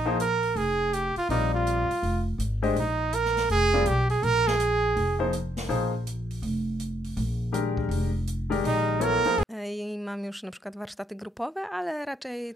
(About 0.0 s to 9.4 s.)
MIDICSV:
0, 0, Header, 1, 6, 480
1, 0, Start_track
1, 0, Tempo, 366748
1, 1694, Time_signature, 4, 2, 24, 8
1, 12345, End_track
2, 0, Start_track
2, 0, Title_t, "Trumpet"
2, 0, Program_c, 0, 56
2, 0, Note_on_c, 0, 63, 79
2, 235, Note_off_c, 0, 63, 0
2, 272, Note_on_c, 0, 70, 87
2, 743, Note_on_c, 0, 68, 89
2, 763, Note_off_c, 0, 70, 0
2, 1228, Note_on_c, 0, 67, 78
2, 1248, Note_off_c, 0, 68, 0
2, 1528, Note_off_c, 0, 67, 0
2, 1540, Note_on_c, 0, 65, 79
2, 1691, Note_off_c, 0, 65, 0
2, 1702, Note_on_c, 0, 63, 85
2, 1984, Note_off_c, 0, 63, 0
2, 2025, Note_on_c, 0, 65, 80
2, 2921, Note_off_c, 0, 65, 0
2, 3659, Note_on_c, 0, 63, 90
2, 4120, Note_on_c, 0, 70, 96
2, 4139, Note_off_c, 0, 63, 0
2, 4587, Note_off_c, 0, 70, 0
2, 4601, Note_on_c, 0, 68, 95
2, 5073, Note_on_c, 0, 67, 83
2, 5092, Note_off_c, 0, 68, 0
2, 5364, Note_off_c, 0, 67, 0
2, 5371, Note_on_c, 0, 68, 83
2, 5544, Note_on_c, 0, 70, 97
2, 5564, Note_off_c, 0, 68, 0
2, 5856, Note_on_c, 0, 68, 86
2, 5876, Note_off_c, 0, 70, 0
2, 6809, Note_off_c, 0, 68, 0
2, 11342, Note_on_c, 0, 63, 96
2, 11828, Note_on_c, 0, 70, 97
2, 11847, Note_off_c, 0, 63, 0
2, 12289, Note_on_c, 0, 68, 91
2, 12308, Note_off_c, 0, 70, 0
2, 12345, Note_off_c, 0, 68, 0
2, 12345, End_track
3, 0, Start_track
3, 0, Title_t, "Grand piano"
3, 0, Program_c, 1, 0
3, 72, Note_on_c, 1, 53, 59
3, 74, Note_on_c, 1, 63, 58
3, 79, Note_on_c, 1, 68, 53
3, 83, Note_on_c, 1, 58, 54
3, 86, Note_on_c, 1, 72, 66
3, 231, Note_off_c, 1, 53, 0
3, 232, Note_off_c, 1, 63, 0
3, 235, Note_off_c, 1, 68, 0
3, 237, Note_off_c, 1, 58, 0
3, 238, Note_off_c, 1, 72, 0
3, 1707, Note_on_c, 1, 55, 51
3, 1711, Note_on_c, 1, 60, 47
3, 1715, Note_on_c, 1, 70, 47
3, 1716, Note_on_c, 1, 65, 48
3, 1717, Note_on_c, 1, 74, 60
3, 2427, Note_off_c, 1, 55, 0
3, 2428, Note_off_c, 1, 60, 0
3, 2431, Note_off_c, 1, 65, 0
3, 2431, Note_off_c, 1, 70, 0
3, 2431, Note_off_c, 1, 74, 0
3, 3434, Note_on_c, 1, 62, 57
3, 3436, Note_on_c, 1, 56, 64
3, 3439, Note_on_c, 1, 67, 54
3, 3439, Note_on_c, 1, 72, 58
3, 3444, Note_on_c, 1, 75, 67
3, 3593, Note_off_c, 1, 62, 0
3, 3594, Note_off_c, 1, 56, 0
3, 3595, Note_off_c, 1, 67, 0
3, 3595, Note_off_c, 1, 72, 0
3, 3598, Note_off_c, 1, 75, 0
3, 4889, Note_on_c, 1, 55, 57
3, 4890, Note_on_c, 1, 60, 54
3, 4890, Note_on_c, 1, 65, 54
3, 4894, Note_on_c, 1, 70, 51
3, 4897, Note_on_c, 1, 74, 65
3, 5041, Note_off_c, 1, 55, 0
3, 5041, Note_off_c, 1, 60, 0
3, 5041, Note_off_c, 1, 65, 0
3, 5043, Note_off_c, 1, 70, 0
3, 5045, Note_off_c, 1, 74, 0
3, 6793, Note_on_c, 1, 53, 57
3, 6801, Note_on_c, 1, 58, 56
3, 6804, Note_on_c, 1, 68, 53
3, 6804, Note_on_c, 1, 72, 66
3, 6805, Note_on_c, 1, 63, 52
3, 6952, Note_off_c, 1, 53, 0
3, 6956, Note_off_c, 1, 58, 0
3, 6958, Note_off_c, 1, 63, 0
3, 6958, Note_off_c, 1, 68, 0
3, 6958, Note_off_c, 1, 72, 0
3, 7444, Note_on_c, 1, 58, 48
3, 7444, Note_on_c, 1, 63, 48
3, 7449, Note_on_c, 1, 72, 61
3, 7450, Note_on_c, 1, 68, 49
3, 7452, Note_on_c, 1, 53, 55
3, 7725, Note_off_c, 1, 58, 0
3, 7726, Note_off_c, 1, 63, 0
3, 7728, Note_off_c, 1, 72, 0
3, 7729, Note_off_c, 1, 68, 0
3, 7730, Note_off_c, 1, 53, 0
3, 9846, Note_on_c, 1, 51, 53
3, 9851, Note_on_c, 1, 67, 51
3, 9852, Note_on_c, 1, 56, 45
3, 9858, Note_on_c, 1, 62, 45
3, 9860, Note_on_c, 1, 70, 57
3, 10575, Note_off_c, 1, 51, 0
3, 10578, Note_off_c, 1, 56, 0
3, 10578, Note_off_c, 1, 67, 0
3, 10582, Note_off_c, 1, 62, 0
3, 10583, Note_off_c, 1, 70, 0
3, 11121, Note_on_c, 1, 51, 56
3, 11126, Note_on_c, 1, 56, 57
3, 11130, Note_on_c, 1, 74, 52
3, 11134, Note_on_c, 1, 67, 59
3, 11137, Note_on_c, 1, 70, 68
3, 11739, Note_off_c, 1, 51, 0
3, 11741, Note_off_c, 1, 56, 0
3, 11743, Note_off_c, 1, 74, 0
3, 11745, Note_off_c, 1, 67, 0
3, 11746, Note_off_c, 1, 70, 0
3, 11778, Note_on_c, 1, 54, 52
3, 11781, Note_on_c, 1, 59, 49
3, 11783, Note_on_c, 1, 64, 49
3, 11783, Note_on_c, 1, 69, 47
3, 11785, Note_on_c, 1, 73, 58
3, 12052, Note_off_c, 1, 54, 0
3, 12054, Note_off_c, 1, 59, 0
3, 12055, Note_off_c, 1, 64, 0
3, 12055, Note_off_c, 1, 69, 0
3, 12056, Note_off_c, 1, 73, 0
3, 12109, Note_on_c, 1, 58, 46
3, 12111, Note_on_c, 1, 63, 46
3, 12113, Note_on_c, 1, 53, 50
3, 12114, Note_on_c, 1, 68, 44
3, 12119, Note_on_c, 1, 72, 53
3, 12345, Note_off_c, 1, 53, 0
3, 12345, Note_off_c, 1, 58, 0
3, 12345, Note_off_c, 1, 63, 0
3, 12345, Note_off_c, 1, 68, 0
3, 12345, Note_off_c, 1, 72, 0
3, 12345, End_track
4, 0, Start_track
4, 0, Title_t, "Upright bass"
4, 0, Program_c, 2, 32
4, 0, Note_on_c, 2, 34, 81
4, 685, Note_off_c, 2, 34, 0
4, 725, Note_on_c, 2, 29, 80
4, 1465, Note_off_c, 2, 29, 0
4, 1687, Note_on_c, 2, 34, 82
4, 2426, Note_off_c, 2, 34, 0
4, 2651, Note_on_c, 2, 29, 72
4, 3099, Note_off_c, 2, 29, 0
4, 3117, Note_on_c, 2, 32, 72
4, 3571, Note_off_c, 2, 32, 0
4, 3609, Note_on_c, 2, 34, 78
4, 4523, Note_off_c, 2, 34, 0
4, 4581, Note_on_c, 2, 29, 74
4, 5024, Note_off_c, 2, 29, 0
4, 5045, Note_on_c, 2, 35, 75
4, 5496, Note_off_c, 2, 35, 0
4, 5528, Note_on_c, 2, 34, 85
4, 6443, Note_off_c, 2, 34, 0
4, 6495, Note_on_c, 2, 29, 78
4, 7406, Note_off_c, 2, 29, 0
4, 7442, Note_on_c, 2, 34, 79
4, 8360, Note_off_c, 2, 34, 0
4, 8405, Note_on_c, 2, 29, 72
4, 9321, Note_off_c, 2, 29, 0
4, 9379, Note_on_c, 2, 34, 82
4, 10288, Note_off_c, 2, 34, 0
4, 10322, Note_on_c, 2, 29, 79
4, 11239, Note_off_c, 2, 29, 0
4, 11307, Note_on_c, 2, 34, 85
4, 12035, Note_off_c, 2, 34, 0
4, 12272, Note_on_c, 2, 29, 73
4, 12345, Note_off_c, 2, 29, 0
4, 12345, End_track
5, 0, Start_track
5, 0, Title_t, "Muted upright bass strokes"
5, 1516, Note_on_c, 9, 29, 36
5, 1647, Note_off_c, 9, 29, 0
5, 2477, Note_on_c, 9, 29, 35
5, 2608, Note_off_c, 9, 29, 0
5, 12091, Note_on_c, 9, 29, 35
5, 12222, Note_off_c, 9, 29, 0
5, 12345, End_track
6, 0, Start_track
6, 0, Title_t, "Drums"
6, 258, Note_on_c, 9, 42, 41
6, 389, Note_off_c, 9, 42, 0
6, 560, Note_on_c, 9, 46, 33
6, 691, Note_off_c, 9, 46, 0
6, 738, Note_on_c, 9, 46, 35
6, 868, Note_off_c, 9, 46, 0
6, 1220, Note_on_c, 9, 42, 46
6, 1351, Note_off_c, 9, 42, 0
6, 1518, Note_on_c, 9, 46, 33
6, 1649, Note_off_c, 9, 46, 0
6, 1701, Note_on_c, 9, 46, 39
6, 1832, Note_off_c, 9, 46, 0
6, 2181, Note_on_c, 9, 42, 45
6, 2311, Note_off_c, 9, 42, 0
6, 2496, Note_on_c, 9, 46, 35
6, 2627, Note_off_c, 9, 46, 0
6, 2659, Note_on_c, 9, 46, 38
6, 2790, Note_off_c, 9, 46, 0
6, 3135, Note_on_c, 9, 42, 47
6, 3266, Note_off_c, 9, 42, 0
6, 3447, Note_on_c, 9, 46, 35
6, 3578, Note_off_c, 9, 46, 0
6, 3616, Note_on_c, 9, 46, 42
6, 3747, Note_off_c, 9, 46, 0
6, 4092, Note_on_c, 9, 42, 45
6, 4223, Note_off_c, 9, 42, 0
6, 4258, Note_on_c, 9, 38, 27
6, 4389, Note_off_c, 9, 38, 0
6, 4409, Note_on_c, 9, 46, 32
6, 4410, Note_on_c, 9, 38, 37
6, 4540, Note_off_c, 9, 46, 0
6, 4541, Note_off_c, 9, 38, 0
6, 4572, Note_on_c, 9, 46, 38
6, 4703, Note_off_c, 9, 46, 0
6, 5047, Note_on_c, 9, 42, 47
6, 5178, Note_off_c, 9, 42, 0
6, 5360, Note_on_c, 9, 46, 34
6, 5491, Note_off_c, 9, 46, 0
6, 5536, Note_on_c, 9, 46, 41
6, 5667, Note_off_c, 9, 46, 0
6, 5856, Note_on_c, 9, 38, 49
6, 5987, Note_off_c, 9, 38, 0
6, 6016, Note_on_c, 9, 42, 44
6, 6147, Note_off_c, 9, 42, 0
6, 6499, Note_on_c, 9, 46, 40
6, 6630, Note_off_c, 9, 46, 0
6, 6974, Note_on_c, 9, 42, 45
6, 7105, Note_off_c, 9, 42, 0
6, 7287, Note_on_c, 9, 38, 47
6, 7287, Note_on_c, 9, 46, 33
6, 7418, Note_off_c, 9, 38, 0
6, 7418, Note_off_c, 9, 46, 0
6, 7460, Note_on_c, 9, 46, 41
6, 7591, Note_off_c, 9, 46, 0
6, 7942, Note_on_c, 9, 42, 44
6, 8073, Note_off_c, 9, 42, 0
6, 8253, Note_on_c, 9, 46, 33
6, 8384, Note_off_c, 9, 46, 0
6, 8410, Note_on_c, 9, 46, 40
6, 8541, Note_off_c, 9, 46, 0
6, 8895, Note_on_c, 9, 42, 42
6, 9026, Note_off_c, 9, 42, 0
6, 9219, Note_on_c, 9, 46, 33
6, 9349, Note_off_c, 9, 46, 0
6, 9381, Note_on_c, 9, 46, 43
6, 9512, Note_off_c, 9, 46, 0
6, 9868, Note_on_c, 9, 42, 44
6, 9999, Note_off_c, 9, 42, 0
6, 10174, Note_on_c, 9, 36, 48
6, 10305, Note_off_c, 9, 36, 0
6, 10355, Note_on_c, 9, 46, 43
6, 10486, Note_off_c, 9, 46, 0
6, 10829, Note_on_c, 9, 42, 46
6, 10960, Note_off_c, 9, 42, 0
6, 11149, Note_on_c, 9, 46, 37
6, 11280, Note_off_c, 9, 46, 0
6, 11321, Note_on_c, 9, 46, 44
6, 11452, Note_off_c, 9, 46, 0
6, 11792, Note_on_c, 9, 42, 46
6, 11923, Note_off_c, 9, 42, 0
6, 12098, Note_on_c, 9, 46, 33
6, 12229, Note_off_c, 9, 46, 0
6, 12277, Note_on_c, 9, 46, 39
6, 12345, Note_off_c, 9, 46, 0
6, 12345, End_track
0, 0, End_of_file